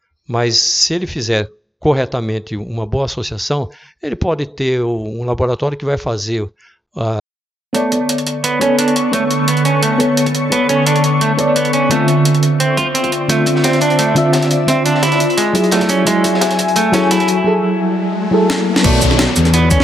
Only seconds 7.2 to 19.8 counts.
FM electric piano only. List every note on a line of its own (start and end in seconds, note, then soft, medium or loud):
7.73 8.58 B3 medium
7.73 8.59 A4 medium
7.73 8.60 C#5 medium
7.73 8.60 D5 medium
8.60 9.11 B3 medium
8.60 9.11 A4 medium
8.60 9.12 C#5 medium
9.12 9.97 B3 medium
9.12 9.98 A4 medium
9.12 9.98 C#5 medium
9.98 10.49 B3 medium
9.98 10.50 A4 medium
9.98 10.50 C#5 medium
10.50 11.36 B3 medium
10.50 11.36 A4 medium
10.50 11.37 C#5 medium
11.37 11.88 B3 medium
11.37 11.89 A4 medium
11.37 11.89 C#5 medium
11.37 11.90 D5 medium
11.89 12.75 D3 medium
11.89 12.75 C4 medium
11.89 12.76 F4 medium
11.89 12.76 E5 medium
13.28 14.13 D3 medium
13.28 14.14 C4 medium
13.28 14.15 F4 medium
13.28 14.15 E5 medium
14.15 14.65 D3 medium
14.15 14.66 C4 medium
14.15 14.67 F4 medium
14.15 14.67 E5 medium
14.67 15.18 D3 medium
14.67 15.19 C4 medium
14.67 15.20 F4 medium
14.67 15.20 E5 medium
15.53 16.04 F#3 medium
15.53 16.05 E4 medium
15.53 16.05 G#4 medium
16.05 16.91 F#3 medium
16.05 16.91 E4 medium
16.05 16.92 G#4 medium
16.92 17.43 F#3 medium
16.92 17.43 E4 medium
16.92 17.44 G#4 medium
16.92 17.45 A4 medium
17.44 18.30 F#3 medium
17.44 18.30 E4 medium
17.44 18.31 G#4 medium
17.44 18.31 A4 medium
18.31 18.82 F#3 medium
18.31 18.82 E4 medium
18.31 18.83 G#4 medium
18.31 18.83 A4 medium
18.83 19.68 B3 medium
18.83 19.69 A4 medium
18.83 19.69 C#5 medium
18.83 19.70 D5 medium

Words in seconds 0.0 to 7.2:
Mas se ele fizer corretamente uma boa associação, ele pode ter um laboratório que vai fazer uh,